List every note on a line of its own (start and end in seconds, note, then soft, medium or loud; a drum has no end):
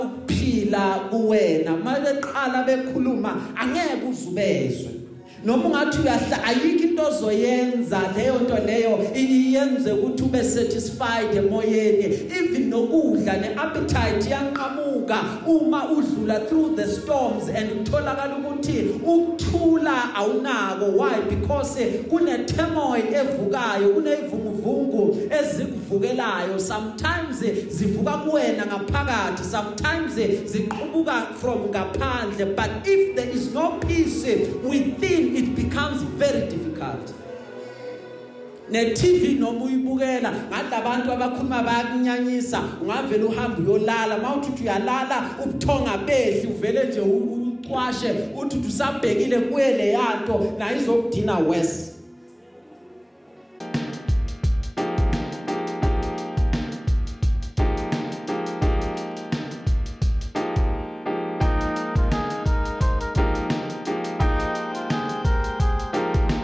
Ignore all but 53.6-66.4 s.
53.60 54.66 F3 medium
53.60 54.66 G#3 medium
53.60 54.66 A#3 medium
53.60 54.66 D#4 medium
53.60 54.66 G4 loud
53.74 cross-stick medium
53.74 snare loud
53.74 closed hi-hat medium
53.93 closed hi-hat medium
54.08 kick medium
54.08 closed hi-hat medium
54.28 closed hi-hat medium
54.43 kick medium
54.43 closed hi-hat loud
54.63 closed hi-hat medium
54.77 55.42 F3 medium
54.77 55.43 G#3 medium
54.77 55.43 A#3 medium
54.77 55.43 D#4 medium
54.77 55.43 G4 medium
54.77 closed hi-hat medium
54.98 kick medium
54.98 closed hi-hat medium
55.13 cross-stick medium
55.13 snare loud
55.13 closed hi-hat medium
55.32 closed hi-hat medium
55.47 55.80 F3 medium
55.47 55.80 G#3 medium
55.47 55.80 A#3 medium
55.47 55.80 D#4 medium
55.47 55.81 G4 medium
55.47 closed hi-hat medium
55.67 closed hi-hat medium
55.82 57.44 F3 medium
55.82 57.45 G#3 medium
55.82 57.45 A#3 medium
55.82 57.45 D#4 medium
55.82 57.45 G4 loud
55.82 kick loud
55.82 closed hi-hat medium
56.03 closed hi-hat medium
56.18 closed hi-hat medium
56.37 kick medium
56.37 closed hi-hat medium
56.53 cross-stick medium
56.53 snare loud
56.53 closed hi-hat medium
56.72 closed hi-hat medium
56.87 kick medium
56.87 closed hi-hat medium
57.07 closed hi-hat medium
57.23 kick medium
57.23 closed hi-hat medium
57.42 closed hi-hat medium
57.57 58.23 F3 medium
57.57 58.23 G#3 medium
57.57 58.23 A#3 medium
57.57 58.23 D#4 medium
57.57 58.23 G4 loud
57.57 kick medium
57.57 closed hi-hat medium
57.77 closed hi-hat medium
57.92 cross-stick medium
57.92 snare loud
57.92 closed hi-hat medium
58.12 closed hi-hat medium
58.27 58.60 F3 medium
58.27 58.60 G#3 medium
58.27 58.60 A#3 medium
58.27 58.60 D#4 medium
58.27 58.60 G4 medium
58.27 closed hi-hat medium
58.46 closed hi-hat medium
58.61 60.24 F3 medium
58.61 60.24 G#3 medium
58.61 60.24 A#3 medium
58.61 60.24 D#4 medium
58.61 60.24 G4 loud
58.61 kick loud
58.61 closed hi-hat medium
58.82 closed hi-hat medium
58.97 closed hi-hat medium
59.17 closed hi-hat soft
59.32 cross-stick medium
59.32 snare loud
59.32 closed hi-hat medium
59.51 closed hi-hat medium
59.67 kick medium
59.67 closed hi-hat medium
59.86 closed hi-hat medium
60.02 kick medium
60.02 closed hi-hat loud
60.21 closed hi-hat medium
60.35 61.00 F3 medium
60.35 61.01 G#3 medium
60.35 61.01 A#3 medium
60.35 61.01 D#4 medium
60.35 61.01 G4 medium
60.35 closed hi-hat medium
60.56 kick medium
60.56 closed hi-hat medium
61.05 61.38 F3 medium
61.05 61.38 G#3 medium
61.05 61.39 A#3 medium
61.05 61.39 D#4 medium
61.05 61.39 G4 medium
61.40 63.03 F3 medium
61.40 63.03 G#3 medium
61.40 63.82 G#3 medium
61.40 63.03 A#3 medium
61.40 63.82 A#3 medium
61.40 63.03 D#4 medium
61.40 61.92 D#4 loud
61.40 63.82 D#4 medium
61.40 63.82 A#4 medium
61.40 63.03 G5 loud
61.40 kick loud
61.40 closed hi-hat medium
61.61 closed hi-hat medium
61.76 closed hi-hat medium
61.95 62.10 F4 medium
61.95 kick loud
61.95 closed hi-hat medium
62.12 62.43 G#4 medium
62.12 cross-stick medium
62.12 snare loud
62.12 closed hi-hat medium
62.30 closed hi-hat medium
62.46 62.77 A#4 medium
62.46 kick medium
62.46 closed hi-hat medium
62.65 closed hi-hat medium
62.81 62.98 C5 medium
62.81 kick medium
62.81 closed hi-hat loud
63.00 63.14 A#4 medium
63.00 closed hi-hat medium
63.15 63.81 F3 medium
63.15 63.81 G#3 medium
63.15 63.81 A#3 medium
63.15 63.82 D#4 medium
63.15 63.82 G4 loud
63.15 63.47 A#4 medium
63.15 kick medium
63.15 closed hi-hat medium
63.35 closed hi-hat medium
63.50 cross-stick medium
63.50 snare loud
63.50 closed hi-hat medium
63.70 closed hi-hat medium
63.85 64.18 F3 medium
63.85 64.18 G#3 medium
63.85 64.18 A#3 medium
63.85 64.19 D#4 medium
63.85 64.19 G4 medium
63.85 closed hi-hat medium
64.04 closed hi-hat medium
64.19 65.82 F3 medium
64.19 65.82 G#3 medium
64.19 66.43 G#3 medium
64.19 65.82 A#3 medium
64.19 65.82 D#4 medium
64.19 64.71 D#4 loud
64.19 66.43 G4 medium
64.19 66.43 C5 loud
64.19 65.82 G5 loud
64.19 66.43 G5 medium
64.19 kick loud
64.19 closed hi-hat medium
64.40 closed hi-hat medium
64.55 closed hi-hat medium
64.74 64.88 F4 medium
64.74 closed hi-hat medium
64.90 65.22 G#4 medium
64.90 cross-stick loud
64.90 snare loud
64.90 closed hi-hat medium
65.09 closed hi-hat medium
65.24 65.56 A#4 medium
65.24 kick medium
65.24 closed hi-hat medium
65.44 closed hi-hat medium
65.60 65.91 G#4 medium
65.60 kick medium
65.60 closed hi-hat loud
65.80 closed hi-hat medium
65.93 66.43 F3 loud
65.93 66.43 G#3 medium
65.93 66.43 A#3 medium
65.93 66.43 D#4 medium
65.93 66.43 G4 loud
65.93 66.26 A#4 medium
65.93 closed hi-hat medium
66.14 kick medium
66.14 closed hi-hat medium
66.29 cross-stick medium
66.29 snare loud
66.29 closed hi-hat medium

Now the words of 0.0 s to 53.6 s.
ukuphila kuwena. Mabeqala bekhuluma angeke uzubezwe. Noma ungathi uyahla ayikho into ozoyenza. Leyo nto leyo iyenze ukuthi ube satisfied emoyeni. Even nokudla neappetite yanqamuka uma udlula through the storms and utholakala ukuthi ukuthula awunako. Why? Because kune turmoil evukayo kuneyivunguvungu ezikuvukelayo. Sometimes zivuka kuwena ngaphakathi sometimes ziqubuka from ngaphandle. But if there is no peace within it becomes very difficult. Ne TV noma uyibukela ngalabantu abakhuluma bayakunyanyisa ungavela uhamba uyolala. Mawuthi uyalala ubuthonga behli uvele nje ucwashe uthi usabhekile kuye le yanto na izokudina west